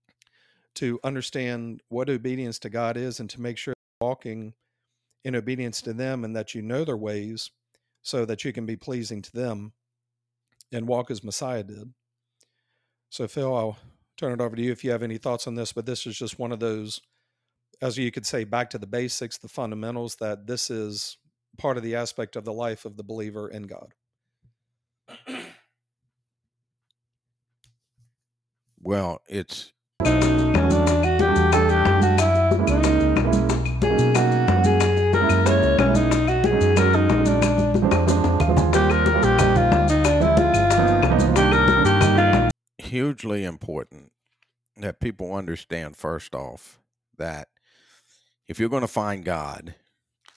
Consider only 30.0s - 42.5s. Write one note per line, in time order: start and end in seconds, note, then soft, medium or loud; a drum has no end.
30.00 30.13 F#3 medium
30.00 30.14 A3 medium
30.00 30.14 C4 medium
30.00 30.14 E4 medium
30.05 30.51 B1 medium
30.05 30.57 D#4 medium
30.05 high bongo soft
30.05 high conga soft
30.05 claves medium
30.05 maracas medium
30.20 30.50 F#3 medium
30.20 30.50 A3 medium
30.20 30.50 C#4 medium
30.20 30.50 D#4 medium
30.20 high bongo medium
30.20 high conga soft
30.20 maracas medium
30.38 high bongo soft
30.38 high conga soft
30.38 maracas soft
30.54 31.30 E2 medium
30.54 30.73 C#4 medium
30.54 high bongo medium
30.54 low bongo medium
30.54 high conga medium
30.54 claves medium
30.54 maracas soft
30.62 30.87 F#3 medium
30.62 30.87 A3 medium
30.62 30.87 C#4 medium
30.62 30.88 F#4 medium
30.70 31.06 D4 medium
30.70 high conga medium
30.70 maracas medium
30.87 high bongo medium
30.87 high conga soft
30.87 maracas medium
31.03 31.22 F#4 medium
31.03 high conga soft
31.03 claves medium
31.03 maracas soft
31.19 31.53 G4 medium
31.19 high bongo medium
31.19 high conga medium
31.19 maracas soft
31.27 31.45 G3 medium
31.27 31.45 A3 medium
31.27 31.45 D4 medium
31.27 31.46 F#4 medium
31.36 31.82 E2 medium
31.36 high conga soft
31.36 maracas medium
31.52 31.81 G3 medium
31.52 31.81 A3 medium
31.52 31.81 D4 medium
31.52 31.82 G4 medium
31.52 31.71 A4 medium
31.52 high bongo medium
31.52 high conga soft
31.52 claves medium
31.52 maracas medium
31.69 32.02 G4 medium
31.69 high conga soft
31.69 maracas soft
31.85 32.62 F#2 medium
31.85 high bongo medium
31.85 low bongo medium
31.85 high conga medium
31.85 maracas soft
31.93 32.18 G3 medium
31.93 32.18 A3 medium
31.93 32.18 D4 medium
31.93 32.19 F#4 medium
32.01 32.21 F#4 medium
32.01 high conga medium
32.01 maracas medium
32.18 32.52 E4 medium
32.18 high bongo medium
32.18 high conga soft
32.18 claves medium
32.18 maracas medium
32.34 high bongo soft
32.34 high conga soft
32.34 maracas soft
32.51 high bongo medium
32.51 high conga medium
32.51 maracas soft
32.58 32.76 G#3 medium
32.58 32.76 A#3 medium
32.58 32.77 C#4 medium
32.58 32.77 E4 medium
32.67 32.98 C#2 medium
32.67 33.30 D#4 medium
32.67 high bongo soft
32.67 high conga soft
32.67 claves medium
32.67 maracas medium
32.83 33.12 G#3 medium
32.83 33.12 A#3 medium
32.83 33.13 C#4 medium
32.83 33.13 D#4 medium
32.83 high bongo medium
32.83 high conga soft
32.83 maracas medium
33.00 33.16 C#2 medium
33.00 high bongo soft
33.00 high conga soft
33.00 maracas soft
33.16 33.93 B1 medium
33.16 high bongo medium
33.16 low bongo medium
33.16 high conga medium
33.16 claves medium
33.16 maracas soft
33.24 33.49 G#3 medium
33.24 33.49 A#3 medium
33.24 33.50 C#4 medium
33.24 33.50 E4 medium
33.33 high conga medium
33.33 maracas medium
33.49 high bongo medium
33.49 high conga soft
33.49 maracas medium
33.65 high conga soft
33.65 claves medium
33.65 maracas soft
33.82 34.17 G#4 medium
33.82 high bongo medium
33.82 high conga medium
33.82 maracas soft
33.90 34.07 F#3 medium
33.90 34.07 A#3 medium
33.90 34.08 C#4 medium
33.90 34.08 D#4 medium
33.98 34.44 B2 medium
33.98 high conga soft
33.98 maracas medium
34.14 34.43 F#3 medium
34.14 34.43 A#3 medium
34.14 34.44 C#4 medium
34.14 34.44 D#4 medium
34.14 34.67 F#4 medium
34.14 high bongo medium
34.14 high conga soft
34.14 claves medium
34.14 maracas medium
34.31 high conga soft
34.31 maracas soft
34.47 35.24 F#2 medium
34.47 high bongo medium
34.47 low bongo medium
34.47 high conga medium
34.47 maracas soft
34.55 34.80 F#3 medium
34.55 34.80 A#3 medium
34.55 34.81 C#4 medium
34.55 34.81 F#4 medium
34.64 35.14 G#4 medium
34.64 high conga medium
34.64 maracas medium
34.80 high bongo medium
34.80 high conga soft
34.80 claves medium
34.80 maracas medium
34.97 high bongo soft
34.97 high conga soft
34.97 maracas soft
35.13 35.48 A#4 medium
35.13 high bongo medium
35.13 high conga medium
35.13 maracas soft
35.20 35.38 G#3 medium
35.20 35.38 A#3 medium
35.20 35.39 C#4 medium
35.20 35.39 E4 medium
35.29 35.60 F#2 medium
35.29 high bongo soft
35.29 high conga soft
35.29 claves medium
35.29 maracas medium
35.45 35.74 G#3 medium
35.45 35.74 A#3 medium
35.45 35.75 C#4 medium
35.45 35.75 E4 medium
35.45 35.79 C#5 medium
35.45 high bongo medium
35.45 high conga soft
35.45 maracas medium
35.62 35.77 C#2 medium
35.62 high bongo soft
35.62 high conga soft
35.62 maracas soft
35.78 36.55 B1 medium
35.78 35.97 C#4 medium
35.78 high bongo medium
35.78 low bongo medium
35.78 high conga medium
35.78 claves medium
35.78 maracas soft
35.86 36.11 G#3 medium
35.86 36.11 A#3 medium
35.86 36.11 C#4 medium
35.86 36.12 E4 medium
35.95 36.30 D#4 medium
35.95 high conga medium
35.95 maracas medium
36.11 high bongo medium
36.11 high conga soft
36.11 maracas medium
36.27 36.47 F#4 medium
36.27 high conga soft
36.27 claves medium
36.27 maracas soft
36.44 36.80 G#4 medium
36.44 high bongo medium
36.44 high conga medium
36.44 maracas soft
36.51 36.69 F#3 medium
36.51 36.69 G#3 medium
36.51 36.70 C#4 medium
36.51 36.70 D#4 medium
36.61 37.06 F#2 medium
36.61 high conga soft
36.61 maracas medium
36.76 37.05 F#3 medium
36.76 37.05 G#3 medium
36.76 37.06 C#4 medium
36.76 37.06 F#4 medium
36.76 36.96 A#4 medium
36.76 high bongo medium
36.76 high conga soft
36.76 claves medium
36.76 maracas medium
36.93 37.29 D#4 medium
36.93 high conga soft
36.93 maracas soft
37.09 37.86 A#1 medium
37.09 high bongo medium
37.09 low bongo medium
37.09 high conga medium
37.09 maracas soft
37.17 37.42 F#3 medium
37.17 37.42 G#3 medium
37.17 37.42 C#4 medium
37.17 37.43 D#4 medium
37.25 37.76 D4 medium
37.25 high conga medium
37.25 maracas medium
37.41 high bongo medium
37.41 high conga medium
37.41 claves medium
37.41 maracas medium
37.58 high bongo soft
37.58 high conga medium
37.58 maracas soft
37.74 high bongo medium
37.74 high conga medium
37.74 maracas soft
37.82 38.00 F3 medium
37.82 38.00 G#3 medium
37.82 38.01 C4 medium
37.82 38.01 D4 medium
37.91 38.22 F2 medium
37.91 high bongo medium
37.91 claves medium
37.91 maracas medium
38.07 38.36 F3 medium
38.07 38.36 G#3 medium
38.07 38.37 C4 medium
38.07 38.37 D4 medium
38.07 high bongo medium
38.07 maracas medium
38.24 38.39 F2 medium
38.24 low bongo medium
38.24 maracas soft
38.40 39.17 D#2 medium
38.40 38.56 F5 medium
38.40 low conga medium
38.40 claves medium
38.40 maracas soft
38.48 38.73 F3 medium
38.48 38.73 G#3 medium
38.48 38.72 C4 medium
38.48 38.73 F4 medium
38.56 38.72 G#5 medium
38.56 low bongo loud
38.56 low conga medium
38.56 maracas medium
38.73 39.02 G3 medium
38.73 39.02 A#3 medium
38.73 39.02 C4 medium
38.73 39.03 F4 medium
38.73 38.92 G4 medium
38.73 high bongo medium
38.73 high conga soft
38.73 maracas medium
38.90 39.25 A#4 medium
38.90 high conga soft
38.90 claves medium
38.90 maracas soft
39.06 high bongo medium
39.06 high conga medium
39.06 maracas soft
39.14 39.31 G3 medium
39.14 39.31 A#3 medium
39.14 39.32 C4 medium
39.14 39.32 F4 medium
39.22 39.68 A#1 medium
39.22 39.58 G4 medium
39.22 high conga soft
39.22 maracas medium
39.38 39.85 G3 medium
39.38 39.85 A#3 medium
39.38 39.85 C4 medium
39.38 39.85 D#4 medium
39.38 high bongo medium
39.38 high conga soft
39.38 low conga medium
39.38 claves medium
39.38 maracas medium
39.55 39.89 F4 medium
39.55 high conga soft
39.55 low conga medium
39.55 maracas soft
39.71 40.48 D2 medium
39.71 high bongo medium
39.71 low bongo medium
39.71 high conga medium
39.71 maracas soft
39.88 40.07 D#4 medium
39.88 maracas medium
40.04 40.23 D4 medium
40.04 high bongo medium
40.04 high conga soft
40.04 claves medium
40.04 maracas medium
40.20 40.60 F3 medium
40.20 40.61 G#3 medium
40.20 40.61 C4 medium
40.20 40.61 E4 medium
40.20 40.39 E4 medium
40.20 high bongo soft
40.20 high conga soft
40.20 maracas soft
40.37 41.19 F4 medium
40.37 high bongo medium
40.37 high conga loud
40.37 maracas soft
40.53 40.99 G1 medium
40.53 high bongo soft
40.53 high conga soft
40.53 claves medium
40.53 maracas medium
40.70 high bongo medium
40.70 high conga soft
40.70 maracas medium
40.77 41.01 F3 medium
40.77 41.01 A#3 medium
40.77 41.01 B3 medium
40.77 41.01 D#4 medium
40.87 high conga soft
40.87 maracas soft
41.03 41.79 C2 medium
41.03 high bongo medium
41.03 low bongo medium
41.03 high conga soft
41.03 claves medium
41.03 maracas soft
41.10 41.22 F3 loud
41.10 41.22 A#3 medium
41.10 41.22 B3 medium
41.10 41.23 D#4 loud
41.19 high bongo soft
41.19 high conga medium
41.19 maracas medium
41.26 41.32 F3 medium
41.26 41.33 A#3 medium
41.26 41.33 B3 medium
41.26 41.33 F4 medium
41.35 41.64 D#3 medium
41.35 41.64 G3 medium
41.35 41.64 A#3 medium
41.35 41.64 D4 medium
41.35 41.54 G4 medium
41.35 high bongo medium
41.35 high conga soft
41.35 maracas medium
41.51 41.84 A#4 loud
41.51 high conga soft
41.51 claves medium
41.51 maracas soft
41.68 high bongo medium
41.68 high conga medium
41.68 maracas soft
41.76 41.93 D#3 medium
41.76 41.93 G3 medium
41.76 41.93 A#3 medium
41.76 41.94 D4 medium
41.84 42.30 G2 medium
41.84 42.15 G4 medium
41.84 high conga soft
41.84 maracas medium
42.00 42.46 D#3 medium
42.00 42.46 G3 medium
42.00 42.46 A#3 medium
42.00 42.47 D#4 medium
42.00 high bongo medium
42.00 high conga soft
42.00 low conga medium
42.00 claves medium
42.00 maracas medium
42.17 42.48 F4 loud
42.17 high conga soft
42.17 maracas soft
42.33 42.51 A#1 medium
42.33 high bongo medium
42.33 low bongo medium
42.33 high conga medium
42.33 maracas soft